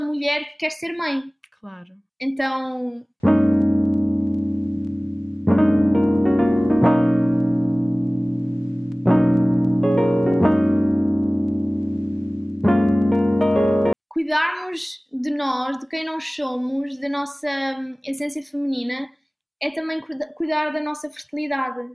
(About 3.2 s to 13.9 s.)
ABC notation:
X:1
M:4/4
L:1/16
Q:"Swing 16ths" 1/4=67
K:F#
V:1 name="Reed electric piano"
z12 [EA] [CF] [A,E] [A,D]- | [A,D] z12 [Gc] [EA] [CF]- | [CF] z8 z3 [EA] [Ad] [Gc] [EA] |]
V:2 name="Reed electric piano"
[F,,G,A,CD]6 z4 [F,,G,A,C=D^D]4 z2 | [B,,F,A,CD]6 z4 [B,,F,A,CD]4 z2 | [F,,G,A,CD]6 z4 [F,,G,A,CE]4 z2 |]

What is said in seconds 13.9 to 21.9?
cuidarmos de nós, de quem nós somos, da nossa hum, essência feminina, é também cuida- cuidar da nossa fertilidade,